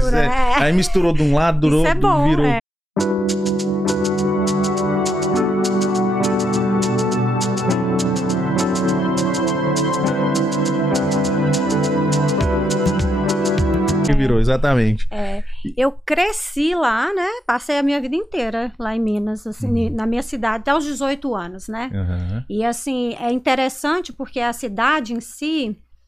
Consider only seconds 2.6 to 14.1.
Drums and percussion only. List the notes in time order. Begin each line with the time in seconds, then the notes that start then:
3.00 shaker
3.29 shaker
3.46 shaker
3.59 shaker
3.88 shaker
4.05 shaker
4.18 shaker
4.48 shaker
4.64 shaker
4.77 shaker
5.06 shaker
5.22 shaker
5.36 shaker
5.65 shaker
5.81 shaker
5.95 shaker
6.24 shaker
6.40 shaker
6.53 shaker
6.83 shaker
6.98 shaker
7.12 shaker
7.41 shaker
7.57 shaker
7.70 shaker
7.99 shaker
8.16 shaker
8.30 shaker
8.59 shaker
8.75 shaker
8.88 shaker
9.18 shaker
9.34 shaker
9.47 shaker
9.77 shaker
9.93 shaker
10.06 shaker
10.35 shaker
10.52 shaker
10.65 shaker
10.95 shaker
11.11 shaker
11.24 shaker
11.54 shaker
11.70 shaker
11.83 shaker
12.13 shaker
12.28 shaker
12.41 kick, shaker
12.71 shaker
12.86 high conga, shaker
12.99 kick, shaker
13.29 shaker
13.45 shaker
13.58 kick, shaker
13.74 high conga
13.88 low conga, shaker
14.05 shaker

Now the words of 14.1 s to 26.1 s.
que virou, exatamente. É, eu cresci lá, né? Passei a minha vida inteira lá em Minas, assim, Uhum. na minha cidade, até os 18 anos, né? Aham. E assim, é interessante porque a cidade em si,